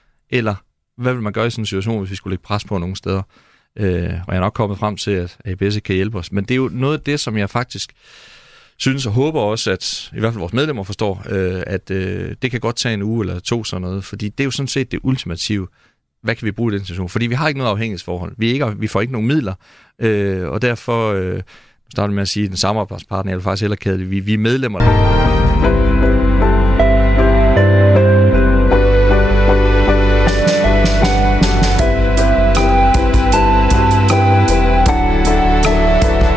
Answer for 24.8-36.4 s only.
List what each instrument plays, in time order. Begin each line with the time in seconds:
Already playing: sub bass D#1, string section D#3 G3 A#3, felt piano A#3 D#4 G4 A#4 C5 D#5
24.86 felt piano A#3 D#4 G4 A4, violin section G5, mid tom
25.24 sub bass F1, felt piano A#3 D#4 G4 D#5, floor tom
25.44 floor tom
25.62 sub bass G1, string section C3 E3 C4, felt piano G3 C4 E4 B4
26.01 felt piano G3 C4 E4 B4
26.22 sub bass F#1
26.40 felt piano G3 C4 E4 A4
26.78 sub bass G1, felt piano G3 C4 E4 B4, soft synth lead E5
27.17 felt piano G3 C4 E4 G4
27.56 sub bass G2, felt piano G3 C4 E4 B4, soft synth lead D5
27.94 felt piano G3 C4 E4 C5, soft synth lead C5
28.32 sub bass F#1, felt piano G3 C4 E4 B4, soft synth lead B4
28.71 sub bass G1, felt piano G2 G3 D4 F#4 B4, string section G3 D4 F#4 A4 B4
29.09 felt piano G3 D4 F#4 D5
29.30 sub bass G1
29.48 felt piano G3 D4 F#4 B4
29.87 sub bass G1, felt piano G3 D4 F#4 D5
30.26 felt piano G3 D4 F#4 D5, soft synth lead D5, snare
30.46 snare
30.64 sub bass G1, felt piano G3 D4 F#4 B4, soft synth lead E5
30.84 snare
31.01 felt piano G3 D4 F#4 B4, soft synth lead F#5, snare
31.41 sub bass F#1, felt piano G3 D4 F#4 A4, snare
31.61 snare
31.79 sub bass G1, felt piano G3 C4 E4 B4, string section C4 E4 B4, soft synth lead E5, kick, closed hi-hat
32.17 felt piano G3 C4 E4 G4, closed hi-hat
32.37 sub bass F#1
32.55 felt piano G3 C4 E4 B4, soft synth lead G5, cross-stick, closed hi-hat
32.94 sub bass G1, felt piano G3 C4 E4 B4, kick, closed hi-hat
33.14 kick, closed hi-hat
33.32 felt piano G3 C4 E4 B4, soft synth lead A5, closed hi-hat
33.70 sub bass G2, felt piano G3 C4 E4 F#4, kick, closed hi-hat
33.91 closed hi-hat
34.08 felt piano G3 C4 E4 B4, soft synth lead G5, cross-stick, closed hi-hat
34.48 sub bass E1, felt piano G3 C4 E4 B4, closed hi-hat
34.85 sub bass D1, string section D3 D4 F#4 A4, felt piano D3 F#3 D4 E4 A4, soft synth lead F#5, kick, closed hi-hat
35.25 felt piano F#3 D4 E4 A4, closed hi-hat
35.43 sub bass D1
35.63 felt piano F#3 D4 E4 A4, soft synth lead E5, cross-stick, closed hi-hat
36.01 sub bass D1, felt piano F#3 D4 E4 B4, kick, closed hi-hat
36.21 kick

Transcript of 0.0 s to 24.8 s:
eller hvad vil man gøre i sådan en situation, hvis vi skulle lægge pres på nogle steder? Øh, og jeg er nok kommet frem til, at ABS kan hjælpe os. Men det er jo noget af det, som jeg faktisk synes og håber også, at i hvert fald vores medlemmer forstår, øh, at øh, det kan godt tage en uge eller to sådan noget, fordi det er jo sådan set det ultimative. Hvad kan vi bruge i den situation? Fordi vi har ikke noget afhængighedsforhold. Vi, ikke, vi får ikke nogen midler, øh, og derfor... Øh, starter med at sige, at den samarbejdspartner, vil faktisk heller det, vi, vi er medlemmer,